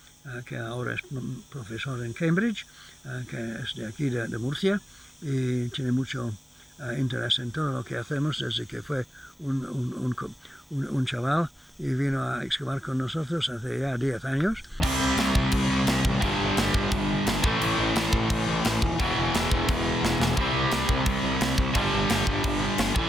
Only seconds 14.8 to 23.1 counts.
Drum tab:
CC |x-x-x-x-|x-x-x-x-|x-x-x-x-|x-x-x---|
SD |--o---o-|--o---o-|--o---o-|--o---oo|
BD |o--oo--o|o--oo--o|---oo--o|o--oo---|

CC |x-x-x-x-|x-x-x-x-|
SD |--o---o-|--o---o-|
BD |o--oo--o|o--oo--o|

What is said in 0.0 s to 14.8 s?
eh, que ahora es profesor en Cambridge, eh, que es de aquí, de, Murcia, y tiene mucho eh, interés en todo lo que hacemos desde que fue un, un, un, chaval y vino a excavar con nosotros hace ya 10 años